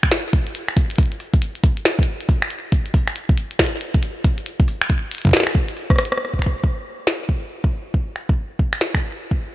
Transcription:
0.03 finger snap, kick, closed hi-hat
0.12 snare, closed hi-hat
0.33 kick, closed hi-hat
0.47 closed hi-hat
0.55 closed hi-hat
0.68 finger snap
0.77 kick, closed hi-hat
0.90 closed hi-hat
0.96 kick, closed hi-hat
0.98 closed hi-hat
1.03 closed hi-hat
1.06 closed hi-hat
1.12 closed hi-hat
1.20 open hi-hat
1.34 kick, closed hi-hat
1.42 closed hi-hat
1.55 closed hi-hat
1.64 kick, closed hi-hat
1.77 closed hi-hat
1.85 finger snap, snare, closed hi-hat
1.99 kick
2.03 closed hi-hat
2.21 closed hi-hat
2.29 kick, open hi-hat
2.42 finger snap
2.51 closed hi-hat
2.72 kick, closed hi-hat
2.86 closed hi-hat
2.94 kick, open hi-hat
3.08 finger snap, closed hi-hat
3.16 closed hi-hat
3.29 kick, closed hi-hat
3.38 closed hi-hat
3.51 closed hi-hat
3.59 finger snap, kick, snare, closed hi-hat
3.64 closed hi-hat
3.66 closed hi-hat
3.81 closed hi-hat
3.94 kick, closed hi-hat
4.03 closed hi-hat
4.24 kick, closed hi-hat
4.38 closed hi-hat
4.46 closed hi-hat
4.60 kick, closed hi-hat
4.68 open hi-hat
4.82 finger snap, closed hi-hat
4.90 kick, closed hi-hat
5.11 closed hi-hat
5.15 closed hi-hat
5.18 closed hi-hat
5.22 kick, closed hi-hat
5.25 kick, closed hi-hat
5.27 kick, closed hi-hat
5.29 kick, closed hi-hat
5.31 snare, closed hi-hat
5.33 snare, closed hi-hat
5.40 snare
5.43 finger snap, snare, closed hi-hat
5.55 kick
5.69 closed hi-hat
5.77 open hi-hat
5.90 kick, cross-stick
5.96 cross-stick
5.99 cross-stick, closed hi-hat
6.05 cross-stick, closed hi-hat
6.12 cross-stick
6.17 cross-stick
6.25 cross-stick
6.34 kick
6.39 finger snap, kick
6.46 kick
6.64 kick
7.07 snare
7.29 kick
7.64 kick
7.94 kick
8.16 finger snap
8.29 kick
8.59 kick
8.73 finger snap
8.81 snare
8.94 finger snap, kick
9.31 kick

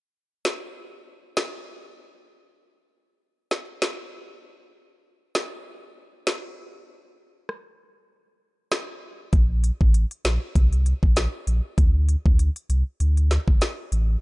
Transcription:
0.45 snare
1.37 snare
3.51 snare
3.82 snare
5.35 snare
6.27 snare
7.49 cross-stick
8.72 cross-stick, snare
9.33 A#1, kick, closed hi-hat
9.64 closed hi-hat
9.81 A1, kick
9.94 closed hi-hat
10.11 closed hi-hat
10.25 A#1, snare, closed hi-hat
10.55 C2, kick, closed hi-hat
10.73 closed hi-hat
10.86 closed hi-hat
11.03 A#1, kick
11.16 snare, closed hi-hat
11.47 A#1, closed hi-hat
11.78 D2, kick, closed hi-hat
12.09 closed hi-hat
12.26 D2, kick
12.39 closed hi-hat
12.56 closed hi-hat
12.69 C2, closed hi-hat
13.00 D2, closed hi-hat
13.17 closed hi-hat
13.31 snare, closed hi-hat
13.48 G1, kick
13.61 snare, closed hi-hat
13.92 A1, closed hi-hat

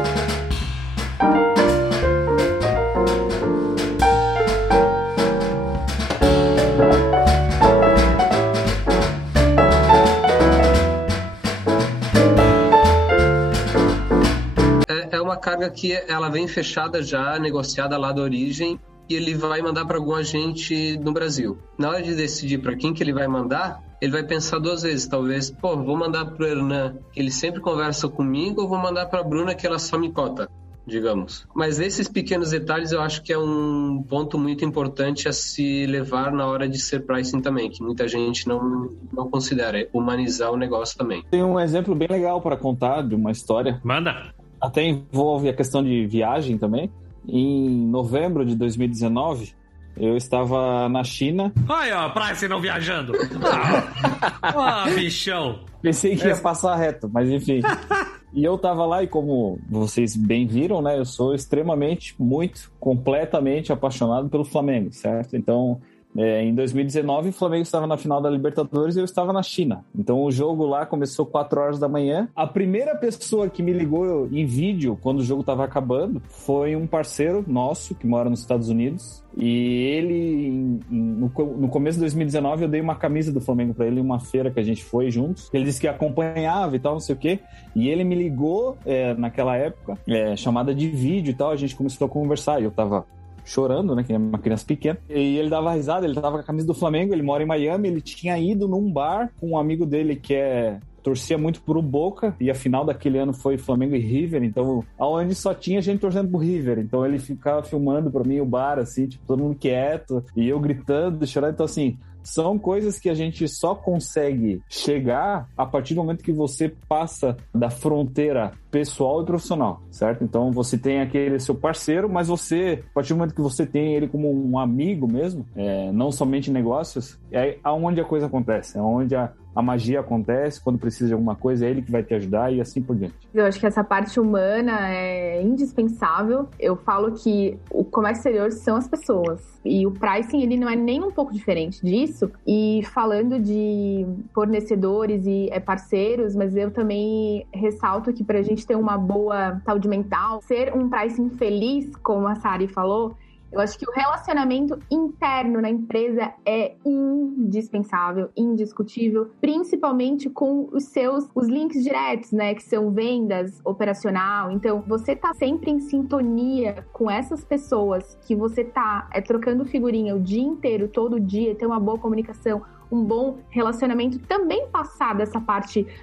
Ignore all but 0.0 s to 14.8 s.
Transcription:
Already playing: D2 G#4 F5
0.04 snare
0.15 snare
0.28 snare, hi-hat pedal
0.51 kick, crash
0.61 C2, brush sweep
0.97 snare, hi-hat pedal
1.20 G3 A#3 D4 D#4 A#4 G5, muted upright bass stroke
1.31 G1 F5, brush sweep
1.37 A#4
1.56 G3 A#3 D4 F4 D5, snare, ride
1.61 F4
1.67 C2, hi-hat pedal
1.91 snare
2.02 D2 F4 C5, brush sweep
2.27 D4 A#4
2.38 F4 C5, snare, hi-hat pedal
2.48 F#2
2.60 A2 D#5, snare
2.65 F#4
2.72 A#1 F5, brush sweep
2.77 A#4
2.95 F#3 A#3 C4 F4
3.07 snare, hi-hat pedal
3.29 G#1, snare
3.41 G1 F3 A3 A#3 D4, brush sweep
3.77 snare, hi-hat pedal
3.99 G5, kick, ride
4.04 A#4
4.12 A#1, brush sweep
4.36 A4 F5
4.47 G1, snare, hi-hat pedal
4.70 E3 G3 A#3 C#4 A#4 G5, snare
4.82 F#1, brush sweep
5.17 E3 G3 A#3 C#4, snare, hi-hat pedal
5.40 snare
5.51 C#2, brush sweep
5.75 kick
5.87 snare, hi-hat pedal
5.98 snare
6.10 muted upright bass stroke, mid tom
6.21 D2 D3 F#3 A3 C#4, brush sweep, kick, snare, crash
6.56 B1 D4 D5, snare, hi-hat pedal
6.78 D3 F#3 A3 C#4
6.82 E4 E5
6.90 C#2 E4 A4 C#5 E5, brush sweep, snare
7.13 D5 F#5
7.17 F#4
7.25 D2, snare, hi-hat pedal
7.49 kick, snare
7.60 A1 E3 G3 A#3 C#4 A4 A5, brush sweep, snare
7.65 C#5 E5
7.82 C#5 E5
7.87 E4
7.95 A#1, snare, hi-hat pedal
8.18 F#4 F#5, muted upright bass stroke, snare
8.30 A1 E4 G4 C#5 E5, brush sweep, snare
8.54 snare
8.65 G1, snare, hi-hat pedal
8.86 E3 F#3 A3 C#4, snare
8.99 D2, brush sweep, snare
9.35 C#2 D4 D5, snare, hi-hat pedal
9.57 E3 F#3 A3 C#4 E4 C#5 E5
9.68 D2, brush sweep, snare
9.82 snare
9.89 E3 F#3 A3 C#4 A5, snare
9.94 A4 F#5
10.04 E2, snare, hi-hat pedal
10.24 F#5, snare
10.29 F#4 B4 D#5
10.39 C#2 E3 F#3 B3 E4, brush sweep, snare
10.51 snare
10.59 E5, snare
10.64 E4 B4
10.73 E2, snare, hi-hat pedal
11.08 F#2, brush sweep, snare
11.32 muted upright bass stroke
11.44 G2, snare, hi-hat pedal
11.66 E3 A3 C#4 E4, snare
11.78 B2, brush sweep, snare
12.02 snare
12.13 A2 D#3 G#3 C4 C#4 D5, snare, hi-hat pedal
12.17 D4
12.36 E3 A3 C#4 D4 E4 A4 E5, kick, crash
12.48 F#2, brush sweep
12.72 A4 D5 A5
12.83 E2, snare, hi-hat pedal
13.09 F4 A4 C5 F5
13.18 D2, brush sweep, snare
13.52 A1, snare, hi-hat pedal
13.66 snare
13.74 F3 A3 B3 D4, snare
13.87 G1, brush sweep, snare
14.11 F3 A3 B3 D4
14.21 B1, snare, hi-hat pedal
14.56 C2 E3 G3 A3 D4, brush sweep, snare
14.80 snare

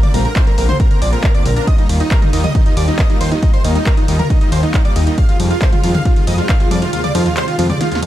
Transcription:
0.03 D2 D5 D6, closed hi-hat, mid tom
0.14 A#1 D3 G3 A#3 C4 F4 A#4 A#5, open hi-hat
0.25 D3 A#4 A#5, closed hi-hat
0.36 D2 D3 A#3 C4 F4 C5 C6, kick, clap, closed hi-hat
0.47 G3 A#4 A#5, closed hi-hat
0.58 A#1 D3 A#3 C4 F4 A#4 A#5, open hi-hat
0.69 D2 C5 C6, closed hi-hat, mid tom
0.80 D3 G3 A#3 C4 F4 A#4 A#5, kick, closed hi-hat
0.91 D3 A#3 C4 F4 A#4 A#5, closed hi-hat
1.02 A#1 G#3 D5 D6, open hi-hat
1.13 A#2 D3 A#3 C4 F4 A#4 A#5, closed hi-hat
1.24 A#4 A#5, kick, clap, closed hi-hat
1.34 D2 D3 A#3 C4 F4 D5 D6, closed hi-hat
1.45 A#1 D3 A#4 A#5, open hi-hat
1.56 D3 A#3 C4 D4 F4 A#4 A#5, closed hi-hat
1.67 D#2 D#3 G3 A#3 F4 D#5 D#6, kick, closed hi-hat, ride
1.78 G3 D#4 D#5, closed hi-hat
1.89 D#2 D#3 G3 A#3 F4, open hi-hat, ride
2.00 D#2 D#4 D#5, closed hi-hat
2.11 D#3 G3 A#3 F4 A#4 A#5, kick, clap, closed hi-hat, ride
2.22 D#3 D#4 D#5, closed hi-hat, mid tom
2.33 D#2 D#3 G3 A#3 D#4 F4 D#5, open hi-hat, ride
2.44 G3 D#5 D#6, closed hi-hat, mid tom
2.55 D#3 G3 A#3 D#4 F4 D#5, kick, closed hi-hat, ride
2.66 D#2 D#3 G3 A#3 D#4 F4 D#5, closed hi-hat
2.77 D#2 G3 D5 D6, open hi-hat, ride
2.88 D#3 G3 A#3 D#4 F4 D#5, closed hi-hat
2.99 D#2 D#5 D#6, kick, clap, closed hi-hat, ride
3.10 D#3 G3 A#3 D#4 F4 D#5, closed hi-hat
3.21 D#2 D#3 C5 C6, open hi-hat, ride
3.31 D#2 D#3 G3 A#3 D#4 F4 D#5, closed hi-hat
3.42 D#3 G3 A#3 D#4 F4 D#5, kick, closed hi-hat, ride
3.53 D#3 C5 C6, closed hi-hat
3.64 D#2 D#3 G3 A#3 D#4 F4 D#5, open hi-hat, ride
3.75 G3 D#4 D#5, closed hi-hat
3.86 D#3 G3 A#3 F4 A#4 A#5, kick, clap, closed hi-hat, ride
3.97 D#2 D#4 D#5, closed hi-hat
4.08 D#2 D#3 G3 A#3 D#4 F4 D#5, open hi-hat, ride
4.19 D#3 A#4 A#5, closed hi-hat, mid tom
4.30 D#2 D#3 G3 A#3 D#4 F4 D#5, kick, closed hi-hat, ride
4.41 D#3 G3 A#3 D#4 F4 D#5, closed hi-hat
4.52 D#2 D#3 C5 C6, open hi-hat, ride
4.63 D#2 D#3 G3 A#3 D#4 F4 D#5, closed hi-hat
4.74 G3 D#4 D#5, kick, clap, closed hi-hat, ride
4.85 D#3 G3 A#3 F4 D5 D6, closed hi-hat
4.96 D#2 D#4 D#5, open hi-hat, ride
5.07 D#3 G3 A#3 D#4 F4 D#5, closed hi-hat
5.18 C3 D#3 F3 G#3 F4 F5 F6, kick, closed hi-hat, ride
5.29 D#2 F4 F5, closed hi-hat
5.40 F2 C3 F3 G3 G#3 F4, open hi-hat, ride
5.50 D#3 F4 F5, closed hi-hat
5.61 D#2 C3 F3 G#3 F4 C5 C6, kick, clap, closed hi-hat, ride
5.72 G3 F4 F5, closed hi-hat, mid tom
5.83 F2 C3 D#3 F3 G#3 F4 F5, open hi-hat, ride
5.94 D#2 F5 F6, closed hi-hat, mid tom
6.05 C3 F3 G3 G#3 F4 F5, kick, closed hi-hat, ride
6.16 C3 D#3 F3 G#3 F4 F5, closed hi-hat
6.27 D#2 F2 D#5 D#6, open hi-hat, ride
6.38 C3 F3 G3 G#3 F4 F5, closed hi-hat
6.49 D#3 F5 F6, kick, clap, closed hi-hat, ride
6.60 D#2 C3 F3 G#3 F4 F5, closed hi-hat
6.71 F2 G3 D5 D6, open hi-hat, ride
6.82 C3 D#3 F3 G#3 F4 F5, closed hi-hat
6.93 D#2 C3 F3 G#3 F4 F5, closed hi-hat, ride
7.04 G3 D5 D6, closed hi-hat, mid tom
7.15 F2 C3 D#3 F3 G#3 F4 F5, open hi-hat, ride
7.26 D#2 F4 F5, closed hi-hat
7.37 C3 F3 G3 G#3 F4 C5 C6, clap, closed hi-hat, ride
7.48 D#3 F4 F5, closed hi-hat
7.59 D#2 F2 C3 F3 G#3 F4 F5, open hi-hat, ride
7.70 G3 D5 D6, closed hi-hat, mid tom
7.80 C3 D#3 F3 G#3 F4 F5, snare, closed hi-hat, ride
7.91 D#2 C3 F3 G#3 F4 F5, snare, closed hi-hat
8.02 F2 A#3 F5 F6, open hi-hat, ride

